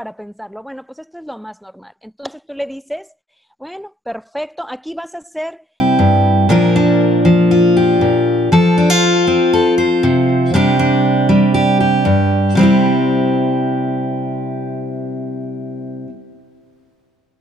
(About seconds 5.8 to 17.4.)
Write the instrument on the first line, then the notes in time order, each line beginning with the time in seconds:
steel-string acoustic guitar
Already playing: C3 G3 C4 E4 G4
5.99 G2
6.49 A#2 F3 D4 F4 A#4
6.76 D4
7.25 F3
7.51 F4
7.77 G4
8.01 A#2
8.52 F3 A4
8.78 D4
8.90 F4
9.27 C4
9.53 A4
9.78 C5
10.03 C3
10.54 C3 G3 D4 G4
10.79 D4
11.29 G3
11.54 G4
11.80 G4
12.05 G2
12.55 C3 G3 C4
12.61 E4 G4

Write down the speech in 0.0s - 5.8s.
Para pensarlo. Bueno, pues esto es lo más normal. Entonces tú le dices, bueno, perfecto, aquí vas a hacer